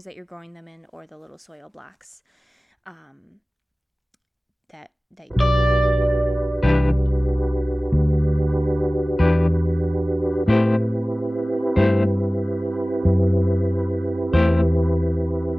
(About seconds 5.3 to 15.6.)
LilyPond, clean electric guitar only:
\new Staff \with { instrumentName = "Clean electric guitar" } { \time 12/8 \key e \minor \tempo 4. = 47 r4. <e d' g' b'>8 r2 r8 <e d' g' b'>8 r4 | <a e' g' c''>8 r4 <a e' g' c''>8 r2 r8 <a e' g' c''>8 r4 | }